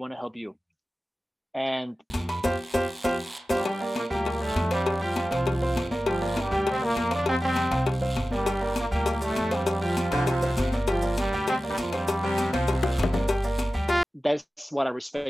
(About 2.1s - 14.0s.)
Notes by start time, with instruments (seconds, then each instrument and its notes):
2.13 upright bass F2, cowbell, high conga, short guiro, maracas
2.29 grand piano B5, cowbell, short guiro, maracas
2.44 upright bass F2, grand piano F4 G4 C5, cowbell, high conga, long guiro, maracas
2.74 upright bass F2, grand piano F4 G4 C5, cowbell, high conga, long guiro, maracas
3.04 upright bass F2, grand piano F4 G4 C5, cowbell, high conga, long guiro, maracas
3.49 upright bass F2, trombone section G2 G3, grand piano F4 G4 C5, cowbell, high conga, long guiro, maracas
3.65 grand piano G3 G4 G5, cowbell, high conga, long guiro
3.80 grand piano A#3 A#4 D5, high conga
3.95 trombone section A#2 A#3, cowbell, high conga, short guiro
4.10 upright bass D2, trombone section A#2 A#3, grand piano G3 G4 G5, high conga, short guiro
4.25 cowbell, high conga, long guiro
4.41 trombone section A2 A3, grand piano G3 G4 D5, high conga
4.56 upright bass F2, cowbell, high conga, short guiro
4.71 trombone section G2 G3, grand piano C4 C5 F5, cowbell, short guiro
4.86 cowbell, high conga, long guiro
5.01 trombone section F3 F4, grand piano G3 G4 G5, high conga
5.16 cowbell, high conga, short guiro
5.31 upright bass C2, grand piano C4 C5 F5, cowbell, high conga, short guiro
5.46 cowbell, high conga, low conga, long guiro
5.61 grand piano C4 C5 F5, high conga
5.76 upright bass G1, cowbell, high conga, short guiro
5.91 grand piano A#3 A#4 D5, high conga, short guiro
6.06 trombone section F3 F4, grand piano G3 G4 G5, cowbell, high conga, long guiro
6.21 grand piano A#3 A#4 D5, high conga
6.36 trombone section G2 G3, cowbell, high conga, short guiro
6.51 upright bass D2, grand piano G3 G4 G5, high conga, short guiro
6.66 trombone section C3 C4, cowbell, high conga, long guiro
6.81 trombone section A#2 A#3, grand piano A#3 A#4 D5, high conga
6.96 upright bass F2, cowbell, high conga, short guiro
7.11 trombone section D3 D4, grand piano C4 C5 F5, cowbell, high conga, short guiro
7.26 trombone section C3 C4, cowbell, high conga, long guiro
7.41 trombone section C3 C4, grand piano G3 G4 G5, high conga
7.56 cowbell, high conga, short guiro
7.71 upright bass C2, grand piano C4 C5 F5, cowbell, high conga, short guiro
7.86 cowbell, high conga, low conga, long guiro
8.01 grand piano C4 C5 F5, high conga, low conga
8.16 upright bass G1, cowbell, high conga, short guiro
8.31 trombone section G2 G3, grand piano A#3 A#4 D5, high conga, short guiro
8.46 grand piano G3 G4 G5, cowbell, high conga, long guiro, maracas
8.61 grand piano A#3 A#4 D5, high conga
8.76 trombone section A#2 A#3, cowbell, high conga, short guiro, maracas
8.91 upright bass D2, trombone section A#2 A#3, grand piano G3 G4 G5, high conga, short guiro, maracas
9.06 cowbell, high conga, long guiro, maracas
9.21 trombone section A2 A3, grand piano G3 G4 D5, high conga, maracas
9.36 upright bass F2, cowbell, high conga, short guiro, maracas
9.51 trombone section G2 G3, grand piano C4 C5 F5, cowbell, high conga, short guiro, maracas
9.66 cowbell, high conga, long guiro, maracas
9.81 trombone section F3 F4, grand piano G3 G4 G5, high conga
9.97 cowbell, high conga, short guiro, maracas
10.11 upright bass C2, saxophone section D3, grand piano C4 C5 F5, cowbell, high conga, short guiro, maracas
10.26 saxophone section C3, cowbell, high conga, low conga, long guiro, maracas
10.42 grand piano C4 C5 F5, high conga, low conga, maracas
10.57 upright bass G1, saxophone section C3, cowbell, high conga, short guiro, maracas
10.72 grand piano A#3 A#4 D5, high conga, short guiro, maracas
10.87 trombone section F3 F4, grand piano G3 G4 G5, cowbell, high conga, long guiro, maracas
11.02 grand piano A#3 A#4 D5, high conga, maracas
11.17 trombone section G2 G3, cowbell, high conga, short guiro, maracas
11.32 upright bass D2, grand piano G3 G4 G5, high conga, short guiro, maracas
11.47 trombone section C3 C4, cowbell, high conga, long guiro, maracas
11.63 grand piano A#3 A#4 D5, high conga
11.68 trombone section G2 G3
11.78 upright bass F2, trombone section F3 F4, cowbell, high conga, short guiro, maracas
11.93 trombone section G2 G3, grand piano C4 C5 F5, cowbell, high conga, short guiro, maracas
12.08 cowbell, high conga, long guiro, maracas
12.23 saxophone section C3, grand piano G3 G4 G5, high conga
12.38 cowbell, high conga, short guiro, maracas
12.53 upright bass C2, saxophone section F3, grand piano C4 C5 F5, cowbell, high conga, short guiro, maracas
12.67 cowbell, low conga, long guiro, maracas
12.73 saxophone section C3
12.83 saxophone section A#2, grand piano C4 C5 F5, high bongo, low conga
12.98 upright bass G1, saxophone section C3, cowbell, low conga, short guiro, maracas
13.03 low bongo
13.13 grand piano A#3 A#4 D5, low bongo, low conga, short guiro, maracas
13.28 grand piano G3 G4 G5, cowbell, high conga, long guiro, maracas
13.43 grand piano A#3 A#4 D5, high conga, maracas
13.58 cowbell, high conga, short guiro, maracas
13.73 upright bass D2, grand piano G3 G4 G5, high conga, short guiro, maracas
13.89 trumpet F4, cowbell, high conga, long guiro, maracas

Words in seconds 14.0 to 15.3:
that's what I respect